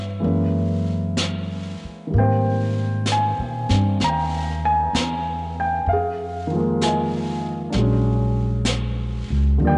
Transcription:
Already playing: G2 E3 B3 E4 G#4 B4 C#5 E5
0.20 E3 G#3 A#3, brush sweep
0.24 F#2 C#4
1.17 brush sweep, snare, hi-hat pedal
1.84 muted upright bass stroke
2.07 D#3 G3
2.12 G#2 A#3, brush sweep
2.18 C4 C5 G5
3.06 brush sweep, snare, hi-hat pedal
3.12 G#5
3.39 A#2
3.69 G2 C4 D4, snare
4.00 D#2, brush sweep, snare
4.04 A#5
4.09 G5
4.65 G#5
4.93 E2, brush sweep, snare, hi-hat pedal
5.60 G5
5.86 F2 F5, brush sweep
5.93 G#4
6.47 D#3 F3
6.55 G#3 A#3
6.81 G#5, brush sweep, snare, hi-hat pedal
6.86 D#5
7.70 D4, brush sweep, snare
7.74 A#1 F#3 G#3
7.82 C#4
8.65 brush sweep, snare, hi-hat pedal
9.30 C#2
9.57 D#2 D3 F3, brush sweep
9.62 G3 A#3 D5
9.67 G5

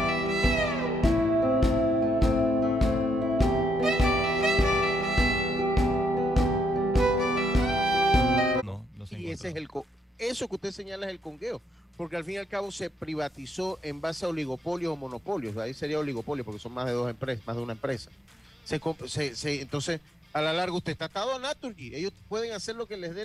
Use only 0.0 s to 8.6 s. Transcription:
Already playing: E2 G3 B3 G4
0.08 E5
0.24 G3 E5
0.42 E2 B3, kick
0.81 G4
1.03 A2 E4, kick
1.42 C4
1.62 A2 E4, kick
2.02 A3
2.21 A2 C4, kick
2.62 A3
2.81 A2 C4, kick
3.22 E4
3.39 E2 G4, kick
3.80 B3 E5
3.99 E2 G4 D5, kick
4.23 E5
4.39 G3 E5
4.59 E2 B3, kick
4.63 D5
4.83 E5
4.99 G3 E5
5.17 E2 B3, kick
5.59 G4
5.77 E2 G4, kick
6.17 B3
6.36 E2 G4, kick
6.76 G3
6.94 E2 B3, kick
6.99 B4
7.19 D5
7.35 G3 E5
7.54 E2 B3 G5, kick
7.94 G4
8.14 B2 C4, kick
8.37 D#5
8.55 C4 B4

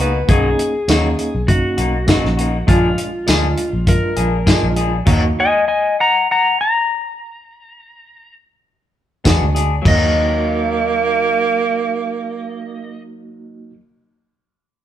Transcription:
Already playing: C#2 A#3 D#4 G#4
0.00 A#3 B3 D#4 F#4
0.28 B1 F#3 A#3 C#4 D#4 F#4 G#4, kick, closed hi-hat
0.59 closed hi-hat
0.88 D#2 F#3 A#3 C#4 D#4 F#4, snare, closed hi-hat, tambourine
1.19 closed hi-hat
1.35 B1
1.47 A#3 C#4 D#4 F#4, kick, closed hi-hat
1.78 B1 A#3 D#4 F#4, closed hi-hat
2.07 F#3 A#3 C#4 D#4 F#4, kick, snare, closed hi-hat, tambourine
2.24 A#1, snare
2.37 A#3 D#4 F#4, closed hi-hat
2.66 A#1 F3 G#3 A#3 D4 F4 G#4, kick, closed hi-hat
2.98 closed hi-hat
3.26 D2 F3 G#3 A#3 D4 F4 G#4, snare, closed hi-hat, tambourine
3.57 closed hi-hat
3.73 A#1
3.87 G#3 D4 F4 A#4, kick, closed hi-hat
4.16 A#1 A#3 D4 G#4, closed hi-hat
4.46 F3 G#3 A#3 D4 F4 G#4, kick, snare, closed hi-hat, tambourine
4.63 A#1
4.76 A#3 D4 G#4, closed hi-hat
5.06 D#2 F#3 A#3 D#4 F#4, kick, closed hi-hat, crash
5.40 D#5 G#5
5.68 D#5 G#5
6.00 F#5 A#5
6.31 F#5 A#5
6.61 A#5
9.24 E2 G#3 B3 D4 F#4 G#4, kick, snare, closed hi-hat, tambourine
9.42 D2
9.55 D4 G#4, closed hi-hat
9.82 D#2 F#3 A#3 D#4, kick, crash
9.88 A#3 F#4 D#5
9.95 D#4

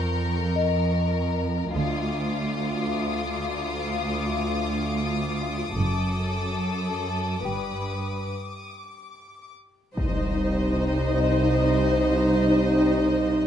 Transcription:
Already playing: F2 A#4 F5 C#6 G6
0.56 D#5
1.74 D2 F4 D6 D#6
5.77 F#1 F#2 A4
7.44 G1 G2 G4 B4 G5
9.97 C2 G3 D#4 C5 D#5, impact
11.20 D#4 D#5

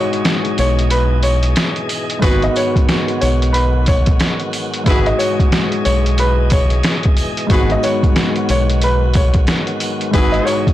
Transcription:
Already playing: G#2 B2 E3 G#3 D#4 F#4 G#4 C#5 D#5
0.13 closed hi-hat
0.25 snare, closed hi-hat, sleigh bells
0.45 closed hi-hat
0.58 B1 C#5, closed hi-hat, sleigh bells
0.79 closed hi-hat
0.90 B4, closed hi-hat, sleigh bells
1.23 C#5, closed hi-hat, sleigh bells
1.43 closed hi-hat
1.56 snare, closed hi-hat, sleigh bells
1.76 closed hi-hat
1.89 closed hi-hat, sleigh bells
2.10 closed hi-hat
2.19 G#1 G#2 D#3 F#3 G#3 B3 F#4 G#4 B4, kick, closed hi-hat
2.23 B3 F#4, sleigh bells
2.42 D#5, closed hi-hat
2.56 C#5, closed hi-hat, sleigh bells
2.76 kick, closed hi-hat
2.88 snare, closed hi-hat, sleigh bells
3.08 closed hi-hat
3.21 B1 C#5, closed hi-hat, sleigh bells
3.42 closed hi-hat
3.53 B4, closed hi-hat, sleigh bells
3.86 C#5, kick, closed hi-hat, sleigh bells
4.06 kick, closed hi-hat
4.20 snare, closed hi-hat, sleigh bells
4.40 closed hi-hat
4.53 closed hi-hat, sleigh bells
4.74 closed hi-hat
4.84 G#1 G#2 B2 E3 G#3 E4 G#4 B4 D#5, kick, closed hi-hat, sleigh bells
4.88 D#4 F#4
5.06 D#5, closed hi-hat
5.18 C#5, closed hi-hat, sleigh bells
5.40 kick, closed hi-hat
5.52 snare, closed hi-hat, sleigh bells
5.72 closed hi-hat
5.85 B1 C#5, closed hi-hat, sleigh bells
6.06 closed hi-hat
6.18 B4, closed hi-hat, sleigh bells
6.50 C#5, kick, closed hi-hat, sleigh bells
6.70 closed hi-hat
6.83 snare, closed hi-hat, sleigh bells
7.03 kick, closed hi-hat
7.17 closed hi-hat, sleigh bells
7.37 closed hi-hat
7.47 G#1 G#2 D#3 F#3 G#3 B3 F#4 G#4 B4, kick, closed hi-hat, sleigh bells
7.51 B3 F#4
7.70 D#5, closed hi-hat
7.83 C#5, closed hi-hat, sleigh bells
8.03 kick, closed hi-hat
8.16 snare, closed hi-hat, sleigh bells
8.36 closed hi-hat
8.49 B1 C#5, closed hi-hat, sleigh bells
8.69 closed hi-hat
8.81 B4, closed hi-hat, sleigh bells
9.14 C#5, kick, closed hi-hat, sleigh bells
9.34 kick, closed hi-hat
9.47 snare, closed hi-hat, sleigh bells
9.67 closed hi-hat
9.80 closed hi-hat, sleigh bells
10.01 closed hi-hat
10.11 G#1 G#2 B2 E3 G#3 E4 G#4 B4 D#5, kick, closed hi-hat, sleigh bells
10.15 D#4 F#4
10.32 D#5, closed hi-hat
10.45 C#5, closed hi-hat, sleigh bells
10.67 kick, closed hi-hat

